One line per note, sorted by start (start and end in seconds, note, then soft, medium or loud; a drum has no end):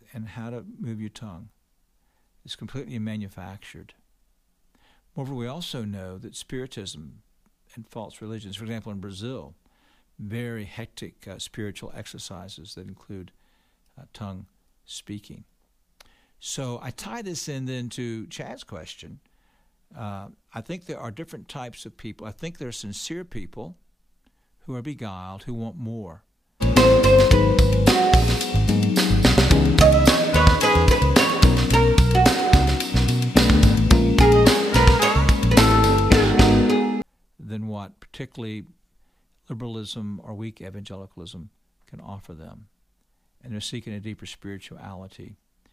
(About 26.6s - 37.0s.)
26.60 26.72 A#1 medium
26.60 26.72 G#3 medium
26.60 26.72 A#3 medium
26.60 26.73 C#4 medium
26.60 26.73 F4 medium
26.60 26.73 A#4 medium
26.60 26.76 C#5 loud
26.60 ride medium
26.76 26.95 A1 loud
26.76 27.31 G3 medium
26.76 27.30 B3 medium
26.76 27.31 C4 medium
26.76 27.31 E4 medium
26.76 26.83 G4 medium
26.76 27.03 C5 loud
26.76 snare loud
26.76 ride medium
26.76 tambourine loud
26.84 27.35 A4 medium
27.03 27.22 G1 medium
27.03 27.32 C5 loud
27.03 ride medium
27.03 tambourine medium
27.18 snare soft
27.18 ride soft
27.30 27.50 G#1 loud
27.30 28.65 F#3 medium
27.30 28.65 G#3 medium
27.30 28.66 B3 medium
27.30 28.66 D#4 medium
27.30 28.66 G#4 medium
27.30 27.88 B4 loud
27.30 kick loud
27.30 ride medium
27.30 tambourine soft
27.58 27.87 G#1 loud
27.58 kick loud
27.58 ride medium
27.58 tambourine soft
27.72 ride soft
27.86 28.92 F#4 medium
27.86 snare loud
27.86 ride medium
27.86 tambourine medium
28.13 28.32 A#1 medium
28.13 kick loud
28.13 open hi-hat medium
28.13 ride medium
28.13 tambourine soft
28.28 snare soft
28.28 ride soft
28.41 hi-hat pedal medium
28.41 ride loud
28.41 tambourine medium
28.54 28.64 G#1 loud
28.54 ride soft
28.68 28.87 G#2 loud
28.68 29.51 F#3 medium
28.68 29.51 A#3 medium
28.68 29.49 B3 medium
28.68 29.50 D#4 medium
28.68 29.51 G#4 medium
28.68 ride medium
28.68 tambourine soft
28.83 ride medium
28.96 snare medium
28.96 tambourine loud
29.10 29.20 G#1 loud
29.23 29.34 B1 medium
29.23 snare loud
29.23 tambourine medium
29.37 29.46 C2 medium
29.37 snare loud
29.50 29.70 C#2 loud
29.50 31.39 E3 medium
29.50 31.39 B3 medium
29.50 31.39 C#4 medium
29.50 31.40 D#4 medium
29.50 31.40 G#4 medium
29.50 kick loud
29.50 hi-hat pedal medium
29.50 ride medium
29.50 tambourine soft
29.65 ride soft
29.78 30.07 C#2 loud
29.78 29.90 C#4 medium
29.78 29.90 C#5 medium
29.78 30.35 D#5 loud
29.78 kick loud
29.78 ride medium
29.78 tambourine medium
29.92 30.04 E4 medium
29.92 30.03 E5 loud
29.92 ride soft
30.05 30.17 C#4 medium
30.05 30.17 C#5 medium
30.05 snare loud
30.05 ride medium
30.05 tambourine medium
30.34 30.53 D#2 medium
30.34 30.56 B3 loud
30.34 30.56 B4 loud
30.34 30.60 C#5 loud
30.34 ride medium
30.47 kick medium
30.47 snare soft
30.47 ride soft
30.60 30.83 G#3 loud
30.60 30.83 G#4 loud
30.60 30.90 B4 loud
30.60 ride loud
30.60 tambourine medium
30.75 30.85 E2 medium
30.75 ride soft
30.88 31.18 B4 loud
30.88 kick medium
30.88 ride medium
30.88 tambourine soft
31.02 31.11 C#2 medium
31.02 ride soft
31.16 31.73 C#5 loud
31.16 snare loud
31.16 ride medium
31.16 tambourine medium
31.29 ride soft
31.42 31.62 B1 loud
31.42 33.31 F#3 medium
31.42 33.32 B3 medium
31.42 33.32 C#4 medium
31.42 33.32 D#4 medium
31.42 33.33 A#4 medium
31.42 kick loud
31.42 ride medium
31.42 tambourine medium
31.57 snare soft
31.57 ride soft
31.70 31.90 B1 loud
31.70 32.15 A#4 loud
31.70 ride medium
31.70 tambourine soft
31.98 32.27 B1 loud
31.98 kick loud
31.98 ride medium
31.98 tambourine medium
32.11 33.20 F#4 medium
32.11 ride soft
32.26 snare loud
32.26 ride medium
32.26 tambourine medium
32.39 ride soft
32.53 32.72 C#2 medium
32.53 kick loud
32.53 snare soft
32.53 ride medium
32.53 tambourine soft
32.67 snare soft
32.67 ride soft
32.80 ride loud
32.80 tambourine medium
32.94 33.04 B1 loud
32.94 snare soft
33.08 33.27 B2 loud
33.08 ride medium
33.08 tambourine soft
33.22 ride medium
33.35 33.45 B1 loud
33.35 33.91 A3 medium
33.35 33.91 B3 medium
33.35 33.91 D4 medium
33.35 33.91 F#4 medium
33.35 33.91 B4 loud
33.35 snare loud
33.35 ride medium
33.35 tambourine loud
33.49 33.59 D2 loud
33.49 kick loud
33.63 33.73 G#1 medium
33.63 kick medium
33.63 ride medium
33.63 tambourine medium
33.77 33.87 A1 medium
33.77 ride soft
33.90 34.10 A#1 loud
33.90 35.53 G#3 medium
33.90 35.53 A#3 medium
33.90 35.53 C#4 medium
33.90 35.53 F4 medium
33.90 35.54 A#4 medium
33.90 kick loud
33.90 ride medium
33.90 tambourine soft
34.18 34.47 A#1 loud
34.18 34.30 A#3 medium
34.18 34.75 G#4 loud
34.18 34.30 A#4 medium
34.18 kick medium
34.18 ride medium
34.18 tambourine soft
34.32 34.44 D#4 medium
34.32 34.44 D#5 loud
34.32 ride soft
34.46 34.57 C#4 medium
34.46 34.57 C#5 loud
34.46 snare loud
34.46 ride medium
34.46 tambourine medium
34.73 34.93 B1 loud
34.73 34.96 A#3 loud
34.73 34.95 A#4 loud
34.73 35.02 B4 loud
34.73 snare soft
34.73 ride medium
34.73 tambourine soft
34.87 kick loud
34.87 snare soft
34.87 ride soft
35.00 35.23 G#3 loud
35.00 35.23 G#4 loud
35.00 35.51 C#5 loud
35.00 ride loud
35.00 tambourine medium
35.16 35.25 C#2 medium
35.29 kick medium
35.29 ride medium
35.29 tambourine soft
35.43 35.53 A#1 medium
35.43 ride medium
35.51 35.57 B4 medium
35.55 35.84 A1 loud
35.55 36.11 A3 medium
35.55 35.63 B3 medium
35.55 36.12 E4 medium
35.55 36.12 G4 medium
35.55 36.14 A4 loud
35.55 36.12 B4 medium
35.55 snare loud
35.55 ride medium
35.55 tambourine loud
35.62 36.15 C4 medium
35.71 ride soft
35.84 36.11 G1 loud
35.84 ride medium
35.84 tambourine medium
35.98 ride soft
36.10 36.31 G#1 loud
36.10 36.30 G#3 loud
36.10 36.30 B3 loud
36.10 36.30 D#4 loud
36.10 36.31 F#4 loud
36.10 36.70 F#4 loud
36.10 36.31 A#4 loud
36.10 kick loud
36.10 snare loud
36.10 crash medium
36.37 36.58 G#1 loud
36.37 36.57 G#3 loud
36.37 36.57 B3 loud
36.37 36.58 D#4 loud
36.37 36.58 F#4 loud
36.37 36.58 A#4 loud
36.37 kick loud
36.37 snare loud
36.69 37.02 G#4 medium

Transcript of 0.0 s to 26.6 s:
and how to move your tongue. It's completely manufactured. Moreover, we also know that Spiritism and false religions, for example, in Brazil, very hectic uh, spiritual exercises that include uh, tongue speaking. So I tie this in then to Chad's question. Uh, I think there are different types of people. I think there are sincere people who are beguiled, who want more